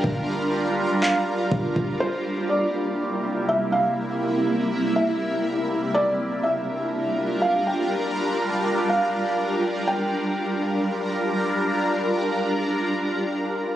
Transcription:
<<
  \new Staff \with { instrumentName = "Felt piano" } { \time 4/4 \key g \dorian \tempo 4 = 122 r2 f''4 r4 | c''4 d''2 e''8 f''8 | r2 e''4 r4 | d''4 e''2 f''8 g''8 |
r2 f''4 r4 | g''2. r4 | r1 | }
  \new Staff \with { instrumentName = "Ambient pad" } { \time 4/4 \key g \dorian << { <f' bes'>1 | <c bes e'>1~ | <c bes e'>1 | <g f' bes'>1~ |
<g f' bes'>1 | <g d' f' bes'>1~ | <g d' f' bes'>1 | } \\ { <g d'>1~ | <g d'>1~ | <g d'>1 | d'1~ |
d'1 | r1 | r1 | } >> }
  \new Staff \with { instrumentName = "808-style bass" } { \clef bass \time 4/4 \key g \dorian g,,4.~ g,,16 r4 r16 g,,8 g,,8 | r1 | r1 | r1 |
r1 | r1 | r1 | }
  \new DrumStaff \with { instrumentName = "Drums" } \drummode { \time 4/4 bd4 r4 hc4 bd8 bd8 | r4 r4 r4 r4 | r4 r4 r4 r4 | r4 r4 r4 r4 |
r4 r4 r4 r4 | r4 r4 r4 r4 | r4 r4 r4 r4 | }
>>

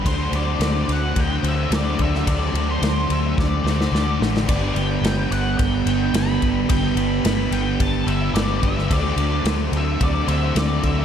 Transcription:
<<
  \new Staff \with { instrumentName = "Lead electric guitar" } { \time 4/4 \key g \major \tempo 4 = 108 c''8 d''8 d''8 fis''8 g''8 e''8 d''8 e''8 | d''8. c''8. e''8 d''4. r8 | d''8 g''4 fis''8 g''4 b''8. r16 | g''8 b''4 g''8 a''8 e''8 d''8 e''8 |
d''4 r8 e''8 d''8 e''8 d''8 e''8 | }
  \new Staff \with { instrumentName = "Overdriven electric guitar" } { \time 4/4 \key g \major <d fis a d' fis' c''>1~ | <d fis a d' fis' c''>1 | <g b d' g' b'>1~ | <g b d' g' b'>1 |
<d fis a d' fis' c''>1 | }
  \new Staff \with { instrumentName = "Overdriven electric guitar" } { \time 4/4 \key g \major <d fis a d' fis' c''>2~ <d fis a d' fis' c''>8 <d fis a d' fis' c''>8 <d fis a d' fis' c''>4 | <d fis a d' fis' c''>2~ <d fis a d' fis' c''>8 <d fis a d' fis' c''>8 <d fis a d' fis' c''>4 | <g b d' g' b'>2~ <g b d' g' b'>8 <g b d' g' b'>8 <g b d' g' b'>4 | <g b d' g' b'>2~ <g b d' g' b'>8 <g b d' g' b'>8 <g b d' g' b'>4 |
<d fis a d' fis' c''>2~ <d fis a d' fis' c''>8 <d fis a d' fis' c''>8 <d fis a d' fis' c''>4 | }
  \new Staff \with { instrumentName = "Distorted electric guitar" } { \clef bass \time 4/4 \key g \major <d a d'>8 <a d'>8 <d a d'>8 <a d'>4. <d a d'>8 <a d'>8 | <d a d'>8 <a d'>8 <d a d'>8 <a d'>4. <d a d'>8 <a d'>8 | <g, d g>8 <d g>8 <g, d g>8 <d g>4. <g, d g>8 <d g>8 | <g, d g>8 <d g>8 <g, d g>8 <d g>4. <g, d g>8 <d g>8 |
<d a d'>8 <a d'>8 <d a d'>8 <a d'>4. <d a d'>8 <a d'>8 | }
  \new Staff \with { instrumentName = "Fingered electric bass" } { \clef bass \time 4/4 \key g \major d,8 d,8 d,8 d,8 d,8 d,8 d,8 d,8 | d,8 d,8 d,8 d,8 d,8 d,8 d,8 a,,8 | g,,8 g,,8 g,,8 g,,8 g,,8 g,,8 g,,8 g,,8 | g,,8 g,,8 g,,8 g,,8 g,,8 g,,8 g,,8 g,,8 |
d,8 d,8 d,8 d,8 d,8 d,8 d,8 d,8 | }
  \new DrumStaff \with { instrumentName = "Drums" } \drummode { \time 4/4 <bd cymr>8 cymr8 <cymr sn>8 cymr8 <bd cymr>8 cymr8 <cymr sn>8 <bd cymr>16 sn16 | <bd cymr>8 cymr8 <cymr sn>8 cymr8 <bd sn>8 sn16 sn16 sn8 sn16 sn16 | <cymc bd cymr>8 cymr8 <cymr sn>8 cymr8 <bd cymr>8 cymr8 <cymr sn>8 <bd cymr>8 | <bd cymr>8 cymr8 <cymr sn>8 cymr8 <bd cymr>8 cymr8 <cymr sn>8 <bd cymr>16 sn16 |
<bd cymr>8 cymr8 <cymr sn>8 cymr8 <bd cymr>8 cymr8 <cymr sn>8 <bd cymr>8 | }
>>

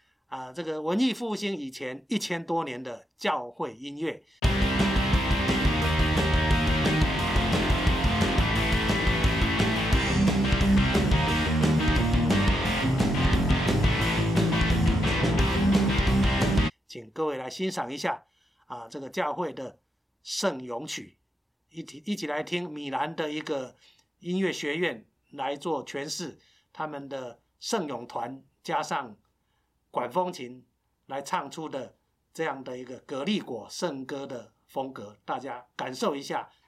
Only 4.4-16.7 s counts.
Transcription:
<<
  \new Staff \with { instrumentName = "Distorted electric guitar" } { \clef bass \time 4/4 \key a \minor \tempo 4 = 176 <c g c'>8 <c g c'>8 <c g c'>8 <c g c'>8 <c g c'>8 <c g c'>8 <c g c'>8 <ees bes ees'>8 | <ees bes ees'>8 <ees bes ees'>8 <ees bes ees'>8 <ees bes ees'>8 <ees bes ees'>8 <ees bes ees'>8 <ees bes ees'>8 <f, c f>8 | <f, c f>8 <f, c f>8 <f, c f>8 <f, c f>8 <f, c f>8 <f, c f>8 <f, c f>8 <a, e a>8 | <a, e a>8 <a, e a>8 <a, e a>8 <a, e a>8 <a, e a>8 <a, e a>8 <a, e a>8 <a, e a>8 |
<c g c'>8 <c g>8 <c g>8 <c g c'>8 <c g>8 <c g c'>8 <c g>8 <ees bes ees'>8 | <ees bes ees'>8 <ees bes>8 <ees bes>8 <ees bes ees'>8 <ees bes>8 <ees bes>8 <ees bes ees'>8 <f, c f>8 | <f, c f>8 <f, c>8 <f, c>8 <f, c f>8 <f, c>8 <f, c f>8 <f, c>8 <a, e a>8 | <a, e a>8 <a, e>8 <a, e>8 <a, e a>8 <a, e>8 <a, e>8 <a, e a>8 <a, e>8 |
<c g c'>8 <c g>8 <c g>8 <c g c'>8 <c g>8 <c g c'>8 <c g>8 <ees bes ees'>8 | }
  \new Staff \with { instrumentName = "Distorted electric guitar" } { \clef bass \time 4/4 \key a \minor <c g c'>8 <c g c'>8 <c g c'>8 <c g c'>8 <c g c'>8 <c g c'>8 <c g c'>8 <ees bes ees'>8 | <ees bes ees'>8 <ees bes ees'>8 <ees bes ees'>8 <ees bes ees'>8 <ees bes ees'>8 <ees bes ees'>8 <ees bes ees'>8 <f, c f>8 | <f, c f>8 <f, c f>8 <f, c f>8 <f, c f>8 <f, c f>8 <f, c f>8 <f, c f>8 <a, e a>8 | <a, e a>8 <a, e a>8 <a, e a>8 <a, e a>8 <a, e a>8 <a, e a>8 <a, e a>8 <a, e a>8 |
<c g c'>8 <c g>8 <c g>8 <c g c'>8 <c g>8 <c g c'>8 <c g>8 <ees bes ees'>8 | <ees bes ees'>8 <ees bes>8 <ees bes>8 <ees bes ees'>8 <ees bes>8 <ees bes>8 <ees bes ees'>8 <f, c f>8 | <f, c f>8 <f, c>8 <f, c>8 <f, c f>8 <f, c>8 <f, c f>8 <f, c>8 <a, e a>8 | <a, e a>8 <a, e>8 <a, e>8 <a, e a>8 <a, e>8 <a, e>8 <a, e a>8 <a, e>8 |
<c g c'>8 <c g>8 <c g>8 <c g c'>8 <c g>8 <c g c'>8 <c g>8 <ees bes ees'>8 | }
  \new Staff \with { instrumentName = "Picked electric bass" } { \clef bass \time 4/4 \key a \minor c,8 c,8 c,8 c,8 c,8 c,8 c,8 ees,8 | ees,4 ees,8 ees,8 ees,8 ees,8 ees8 f,,8 | f,,8 f,,8 f,,8 f,,8 f,,8 f,,8 f,,8 a,,8 | a,,4 a,,8 a,,8 a,,8 a,,8 a,8 a,,8 |
c,8 e,8 c,8 c,8 c,8 c,8 d,8 ees,8 | ees,8 ees,8 ees,8 ees,8 bes,4 g,8 f,,8 | f,,8 a,,8 f,,8 f,,8 f,,8 f,,8 aes,,8 a,,8 | a,,8 a,,8 a,,8 a,,8 e,4 c,8 b,,8 |
c,8 e,8 c,8 c,8 c,8 c,8 a,,8 ees,8 | }
  \new DrumStaff \with { instrumentName = "Drums" } \drummode { \time 4/4 <hho bd>8 <hho bd>8 <hho sn>8 <hho bd>8 <hho bd>8 <hho bd>8 <hho sn>8 <hho bd>8 | hho8 <hho bd>8 <hho sn>8 <hho bd>8 <hho bd>8 <hho bd>8 <hho sn>8 <hho bd>8 | hho8 <hho bd>8 <hho sn>8 <hho bd>8 <hho bd>8 <hho bd>8 <hho sn>8 <hho bd>8 | hho8 <hho bd>8 <hho sn>8 <hho bd>8 <hho bd>8 <hho bd>8 <hho sn>8 hho8 |
<cymc bd>4 <hho sn>8. bd16 <hho bd>8 bd8 <hho sn>8 bd8 | hho4 <hho sn>8. bd16 <hho bd>8 bd8 <hho sn>8 bd8 | hho4 <hho sn>8. bd16 <hho bd>8 bd8 <hho sn>8 bd8 | hho4 <hho sn>8. bd16 <hho bd>8 bd8 sn8 sn8 |
<hho bd>4 <hho sn>8. bd16 <hho bd>8 bd8 <hho sn>8 bd8 | }
>>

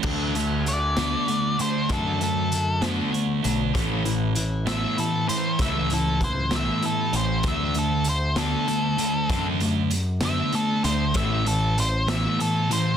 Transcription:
<<
  \new Staff \with { instrumentName = "Lead electric guitar" } { \time 6/8 \key d \lydian \tempo 4. = 65 r4 d''4. c''8 | a'8 a'4 r4. | r4. e''8 a'8 c''8 | e''8 a'8 c''8 e''8 a'8 c''8 |
e''8 a'8 c''8 a'4.~ | a'8 r4 e''8 a'8 c''8 | e''8 a'8 c''8 e''8 a'8 c''8 | }
  \new Staff \with { instrumentName = "Clean electric guitar" } { \time 6/8 \key d \lydian d8 a8 d8 a8 fis'8 d'8 | d8 a8 d8 a8 fis'8 d'8 | a,8 e8 e8 a8 e'8 cis'8 | a,8 e8 e8 a8 e'8 cis'8 |
r2. | r2. | r2. | }
  \new Staff \with { instrumentName = "Distorted electric guitar" } { \clef bass \time 6/8 \key d \lydian <d a d'>8 <d a>8 r8 <d a d'>8 <d a>8 <d a>8 | <d a d'>8 <d a>8 r8 <d a d'>8 <d a>8 <d a>8 | <a, e a>8 <a, e>8 r8 <a, e a>8 <a, e>8 <a, e>8 | <a, e a>8 <a, e>8 r8 <a, e a>8 <a, e>8 <a, e>8 |
<d a d'>8 <d a>8 r8 <d a d'>8 <d a>8 <d a>8 | <d a d'>8 <d a>8 r8 <d a d'>8 <d a>8 <d a>8 | <a, e a>8 <a, e>8 r8 <a, e a>8 <a, e>8 <a, e>8 | }
  \new Staff \with { instrumentName = "Distorted electric guitar" } { \clef bass \time 6/8 \key d \lydian <d a d'>8 <d a>8 r8 <d a d'>8 <d a>8 <d a>8 | <d a d'>8 <d a>8 r8 <d a d'>8 <d a>8 <d a>8 | <a, e a>8 <a, e>8 r8 <a, e a>8 <a, e>8 <a, e>8 | <a, e a>8 <a, e>8 r8 <a, e a>8 <a, e>8 <a, e>8 |
<d a d'>8 <d a>8 r8 <d a d'>8 <d a>8 <d a>8 | <d a d'>8 <d a>8 r8 <d a d'>8 <d a>8 <d a>8 | <a, e a>8 <a, e>8 r8 <a, e a>8 <a, e>8 <a, e>8 | }
  \new Staff \with { instrumentName = "Picked electric bass" } { \clef bass \time 6/8 \key d \lydian d,2 r4 | fis,2 r8 b,,8 | a,,2 r4 | cis,2 r8 a,,8 |
d,2 r4 | fis,2 r8 d,8 | a,,2 r4 | }
  \new DrumStaff \with { instrumentName = "Drums" } \drummode { \time 6/8 <cymc bd>8 hh8 hh8 <hh sn>8 hh8 hh8 | <hh bd>8 hh8 hh8 <hh sn>8 hh8 hh8 | <hh bd>8 hh8 hh8 <hh sn>8 hh8 hh8 | <hh bd>8 hh8 <hh bd>8 <hh sn>8 hh8 hh8 |
<hh bd>8 hh8 hh8 <hh sn>8 hh8 hh8 | <hh bd>8 hh8 hh8 <hh sn>8 hh8 hh8 | <hh bd>8 hh8 hh8 <hh sn>8 hh8 hh8 | }
>>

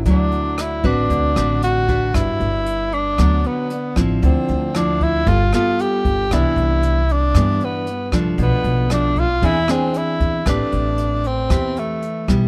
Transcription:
<<
  \new Staff \with { instrumentName = "Tenor saxophone" } { \time 4/4 \key d \major \tempo 4 = 115 d'4 e'8 d'4. fis'4 | \key g \major e'4. d'4 b4 r8 | c'4 d'8 e'8 f'8 f'8 g'4 | e'4. d'4 b4 r8 |
b4 d'8 f'8 e'8 bis8 e'4 | d'4. c'4 a4 r8 | }
  \new Staff \with { instrumentName = "Nylon-string guitar" } { \time 4/4 \key d \major << { <fis e'>4. <c' fis' b'>4 <c' fis' b'>4 <d' fis' b'>8~ | \key g \major <d' fis' b'>4 r4 <fis b d'>4 r8 <f c' e'>8~ | <f c' e'>4 <f c' e'>4 <b f' a'>8 <b f' a'>4. | <e b d'>4. r8 <e b d'>4 r8 <f a d'>8~ |
<f a d'>4 <f a d'>8 r8 <bis d' gis'>8 <bis d' gis'>4. | <c' g' b'>2 <c' g' b'>4 r8 <g b e'>8 | } \\ { d2 d2 | g,2 d2 | d2 g2 | c2 g,2 |
b,2 e2 | a2 e2 | } >> }
  \new Staff \with { instrumentName = "Upright bass" } { \clef bass \time 4/4 \key d \major d,4. a,,8 d,8 a,,4. | \key g \major g,,16 r16 g,,4. d,8 r4 a,,8 | d,16 r16 d,4. g,,8 r4 g,,8 | c,16 r16 c,4. g,8 r4 c,8 |
b,,16 r16 b,,4. e,8 r4 e,8 | a,,16 r16 a,,4. e,8 r4 b,,8 | }
  \new DrumStaff \with { instrumentName = "Drums" } \drummode { \time 4/4 <hh bd>8 hh8 <hh ss>8 <hh bd>8 <hh bd>8 <hh ss>8 hh8 <hh bd>8 | <hh bd ss>8 hh8 hh8 hh8 <hh bd ss>8 hh8 hh8 <hh bd ss>8 | <hh bd>8 hh8 <hh ss>8 <hh bd>8 <hh bd>8 <hh ss>8 hh8 <hh bd>8 | <hh bd ss>8 hh8 hh8 hh8 <hh bd ss>8 hh8 hh8 <hh bd ss>8 |
<hh bd>8 hh8 <hh ss>8 <hh bd>8 <hh bd>8 <hh ss>8 hh8 <hh bd>8 | <hh bd ss>8 hh8 hh8 hh8 <hh bd ss>8 hh8 hh8 <hh bd ss>8 | }
>>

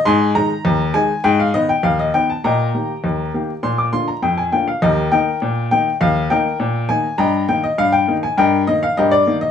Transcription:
<<
  \new Staff \with { instrumentName = "Upright piano" } { \time 2/4 \key ees \major \tempo 4 = 101 <ees'' aes'' c'''>8 bes''4 aes''8 | g''16 f''16 ees''16 g''16 f''16 ees''16 g''16 a''16 | <ees'' g'' bes''>2 | c'''16 d'''16 c'''16 bes''16 g''16 aes''16 g''16 f''16 |
<g' bes' ees''>8 <bes' ees'' g''>4 g''8 | f''8 <bes' ees'' g''>4 aes''8 | <ees'' g'' bes''>8 g''16 ees''16 f''16 g''8 aes''16 | <bes' ees'' g''>8 ees''16 f''16 <g' bes' ees''>16 d''8 ees''16 | }
  \new Staff \with { instrumentName = "Upright piano" } { \clef bass \time 2/4 \key ees \major aes,8 <ees aes ees'>8 ees,8 <ees aes ees'>8 | aes,8 <ees ces' ees'>8 ees,8 <ees ces' ees'>8 | bes,8 <ees bes g'>8 ees,8 <ees bes g'>8 | bes,8 <d bes f'>8 f,8 <d bes f'>8 |
ees,8 <ees bes ees'>8 bes,8 <ees bes ees'>8 | ees,8 <ees bes ees'>8 bes,8 <ees bes ees'>8 | g,8 <ees bes ees'>8 g,8 <ees bes ees'>8 | g,8 <ees bes ees'>8 g,8 <ees bes ees'>8 | }
>>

